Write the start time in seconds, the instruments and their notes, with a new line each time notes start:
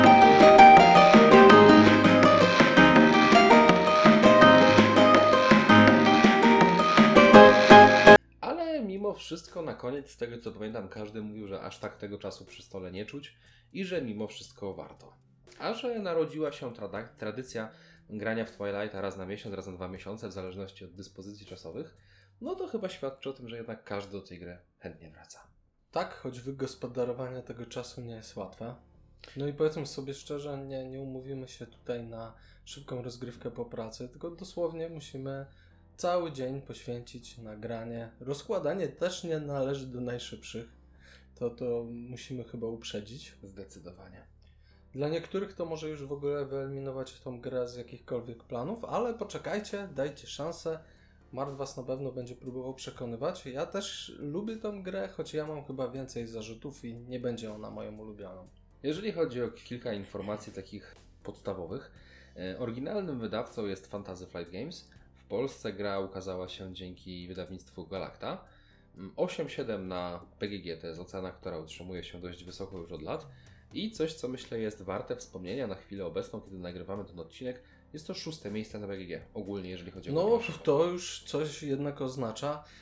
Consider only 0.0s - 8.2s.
Already playing: cuban tres D#4
0.03 upright bass D#2, steel-string acoustic guitar D#3 A#3 D#4 G4, nylon-string guitar G5, high bongo, long guiro
0.22 steel-string acoustic guitar A#3 D#4 G4, cuban tres G4, nylon-string guitar A#4, high conga
0.31 upright bass D#2
0.40 nylon-string guitar D#5, high bongo, high conga, short guiro
0.58 steel-string acoustic guitar A#3 D#4 G4, cuban tres A#4, nylon-string guitar G5, high conga, short guiro
0.76 nylon-string guitar F5, muted steel-string acoustic guitar stroke, high bongo, high conga, low conga, long guiro
0.95 nylon-string guitar D5, cuban tres D#5, high conga, low conga
1.13 steel-string acoustic guitar D#3 A#3 D#4 G4, nylon-string guitar A#4, high bongo, low bongo, high conga, short guiro
1.31 upright bass D#2, steel-string acoustic guitar A#3 D#4 G4, nylon-string guitar G4, cuban tres C5, high conga, short guiro
1.49 upright bass G#1, steel-string acoustic guitar D#3 G#3 C4 D#4 G#4, cuban tres D#4, nylon-string guitar G#4, high bongo, high conga, long guiro
1.67 steel-string acoustic guitar C4 D#4 G#4, nylon-string guitar D#4, high bongo, high conga
1.77 upright bass G#1
1.86 cuban tres C5, high bongo, short guiro
2.04 steel-string acoustic guitar G#3 C4 D#4 G#4, cuban tres D#5, low conga, short guiro
2.22 nylon-string guitar D5, muted steel-string acoustic guitar stroke, high bongo, low conga, long guiro
2.40 cuban tres C5, nylon-string guitar C5, high bongo, low conga
2.59 steel-string acoustic guitar G#3 C4 D#4 G#4, high bongo, low bongo, short guiro
2.77 upright bass D2, steel-string acoustic guitar G#3 C4 D#4 G#4, cuban tres D#4, high bongo, low conga, short guiro
2.95 upright bass D#2, steel-string acoustic guitar D#3 A#3 D#4 G4, high bongo, high conga, long guiro
3.13 steel-string acoustic guitar A#3 D#4 G4, cuban tres G4, high conga
3.23 upright bass D#2
3.32 nylon-string guitar F5, high bongo, high conga, short guiro
3.49 steel-string acoustic guitar A#3 D#4 G4, cuban tres A#4, nylon-string guitar D#5, short guiro
3.68 muted steel-string acoustic guitar stroke, high bongo, high conga, low conga, long guiro
3.87 cuban tres D#5, high conga
4.04 steel-string acoustic guitar D#3 A#3 D#4 G4, high bongo, low bongo, high conga, short guiro
4.22 upright bass A#1, steel-string acoustic guitar A#3 D#4 G4, cuban tres C5, nylon-string guitar D#5, high conga, short guiro
4.41 upright bass G#1, steel-string acoustic guitar D#3 G#3 C4 D#4 G#4, cuban tres D#4, high bongo, high conga, long guiro
4.60 steel-string acoustic guitar C4 D#4 G#4, nylon-string guitar C5, high bongo, high conga
4.69 upright bass G#1
4.78 cuban tres C5, high bongo, high conga, short guiro
4.96 steel-string acoustic guitar G#3 C4 D#4 G#4, cuban tres D#5, nylon-string guitar D#5, short guiro
5.14 nylon-string guitar D#5, muted steel-string acoustic guitar stroke, high bongo, high conga, long guiro
5.33 cuban tres C5, high bongo, high conga
5.51 steel-string acoustic guitar G#3 C4 D#4 G#4, high bongo, low bongo, high conga, short guiro
5.69 upright bass G#1, steel-string acoustic guitar G#3 C4 D#4 G#4, cuban tres D#4, high bongo, high conga, short guiro
5.87 upright bass D#2, steel-string acoustic guitar D#3 A#3 D#4 G4, high bongo, high conga, long guiro
6.05 steel-string acoustic guitar A#3 D#4 G4, cuban tres G4, high conga
6.15 upright bass D#2
6.24 high bongo, high conga, short guiro
6.42 steel-string acoustic guitar A#3 D#4 G4, cuban tres A#4, high conga, short guiro
6.61 muted steel-string acoustic guitar stroke, high bongo, high conga, low conga, long guiro
6.79 cuban tres D#5, high conga
6.97 steel-string acoustic guitar D#3 A#3 D#4 G4, high bongo, low bongo, high conga, short guiro
7.15 upright bass D#2, steel-string acoustic guitar A#3 D#4 G4, cuban tres C5, nylon-string guitar D5, high conga, short guiro
7.33 upright bass G#1, steel-string acoustic guitar C4 D#4 G#4, cuban tres G#4 C5 D#5, nylon-string guitar C5 D#5 G#5, low bongo, high conga, long guiro
7.70 upright bass G#1, steel-string acoustic guitar C4 D#4 G#4, cuban tres G#4 C5 D#5, nylon-string guitar C5 D#5 G#5, low bongo, high conga, long guiro
8.06 upright bass G#1, steel-string acoustic guitar C4 D#4 G#4, cuban tres G#4 C5 D#5, nylon-string guitar C5 D#5 G#5, low bongo, high conga, long guiro